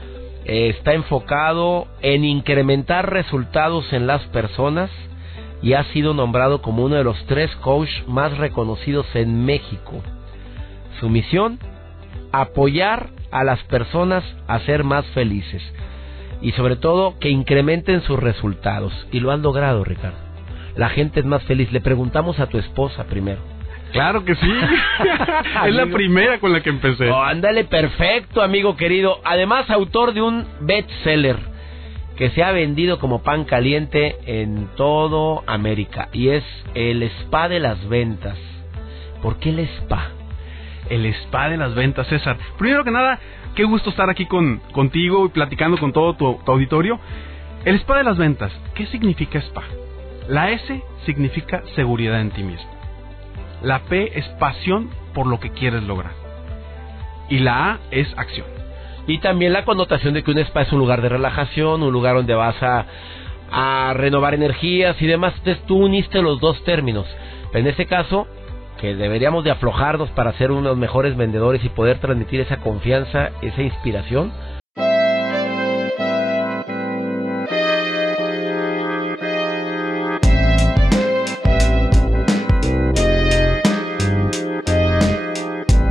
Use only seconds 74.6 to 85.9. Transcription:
74.76 tonewheel organ A2 G3 C4 C5, violin section E5
75.32 violin section D5
75.48 violin section C5
75.98 tonewheel organ A2 G3 C4 B4, violin section E5
76.67 tonewheel organ A2 G3 C4 B4
77.48 tonewheel organ F3 D#4 G4 G#4, violin section D#5
78.18 tonewheel organ F3 D#4 G4 G#4
79.20 tonewheel organ F3 D#4 G4 G#4, violin section D#5
80.22 analog synth bass A1, tonewheel organ A2 G3 C4 C5, violin section E5, kick, closed hi-hat
80.58 closed hi-hat
80.77 analog synth bass G1, violin section D5, kick
80.92 violin section C5, snare, closed hi-hat
81.27 closed hi-hat
81.44 analog synth bass A1, tonewheel organ A2 G3 C4 B4, violin section E5, kick
81.60 closed hi-hat
81.92 analog synth bass A1, kick, closed hi-hat
82.12 tonewheel organ A2 G3 C4 B4
82.28 snare, closed hi-hat
82.49 kick
82.63 analog synth bass C2, closed hi-hat
82.95 analog synth bass F1, tonewheel organ F3 D#4 G4 G#4, violin section D#5, closed hi-hat
83.31 closed hi-hat
83.63 tonewheel organ F3 D#4 G4 G#4, snare, closed hi-hat
83.99 analog synth bass G1, closed hi-hat
84.33 closed hi-hat
84.66 analog synth bass F1, tonewheel organ F3 D#4 G4 G#4, violin section D#5, closed hi-hat
85.01 snare, closed hi-hat
85.35 closed hi-hat
85.67 analog synth bass A1, tonewheel organ A2 G3 C4 B4, kick, closed hi-hat

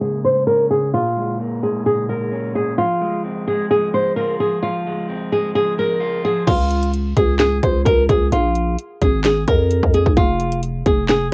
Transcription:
Already playing: clean electric guitar G#3 A#3
0.01 clean electric guitar C#3, nylon-string guitar G#4
0.24 clean electric guitar G#3, nylon-string guitar C5
0.47 clean electric guitar C#4, nylon-string guitar A#4
0.71 clean electric guitar C#3, nylon-string guitar G#4
0.93 clean electric guitar A#2, nylon-string guitar F4
1.17 clean electric guitar G#3
1.40 clean electric guitar A#3
1.63 clean electric guitar G#3, nylon-string guitar G#4
1.86 clean electric guitar A#2, nylon-string guitar G#4
2.09 clean electric guitar G#3, nylon-string guitar A#4
2.32 clean electric guitar C#4
2.55 clean electric guitar A#2, nylon-string guitar G#4
2.78 clean electric guitar F3, nylon-string guitar F4
3.02 clean electric guitar G#3
3.25 clean electric guitar C4
3.48 clean electric guitar G#3, nylon-string guitar G#4
3.71 clean electric guitar F3, nylon-string guitar G#4
3.94 clean electric guitar G#3, nylon-string guitar C5
4.16 clean electric guitar F4, nylon-string guitar A#4
4.40 clean electric guitar F3, nylon-string guitar G#4
4.62 clean electric guitar F3, nylon-string guitar F4
4.87 clean electric guitar G#3
5.09 clean electric guitar C4
5.32 clean electric guitar G#3, nylon-string guitar G#4
5.55 clean electric guitar F3, nylon-string guitar G#4
5.78 clean electric guitar G#3, nylon-string guitar A#4
6.00 clean electric guitar F4
6.25 clean electric guitar F3, nylon-string guitar G#4
6.47 808-style bass C#2, nylon-string guitar F4, kick, closed hi-hat, crash
6.71 closed hi-hat
6.83 closed hi-hat
6.94 closed hi-hat
7.17 808-style bass C#2, nylon-string guitar G#4, kick, closed hi-hat
7.39 nylon-string guitar G#4, snare, clap, closed hi-hat
7.63 808-style bass C#2, nylon-string guitar C5, kick, closed hi-hat
7.85 808-style bass C#2, nylon-string guitar A#4, kick, closed hi-hat
8.09 808-style bass C#2, nylon-string guitar G#4, kick, closed hi-hat
8.32 808-style bass A#1, nylon-string guitar F4, closed hi-hat
8.55 closed hi-hat
8.78 closed hi-hat
9.01 808-style bass G#1, nylon-string guitar G#4, kick, closed hi-hat
9.24 nylon-string guitar G#4, snare, clap, closed hi-hat
9.47 808-style bass F2, nylon-string guitar A#4, kick, closed hi-hat
9.71 closed hi-hat
9.83 808-style bass F2, kick
9.94 nylon-string guitar G#4, closed hi-hat
10.06 808-style bass A#1, kick
10.17 808-style bass F1, nylon-string guitar F4, kick, closed hi-hat
10.40 closed hi-hat
10.52 closed hi-hat
10.63 closed hi-hat
10.86 808-style bass F1, nylon-string guitar G#4, kick, closed hi-hat
11.09 nylon-string guitar G#4, snare, clap, closed hi-hat

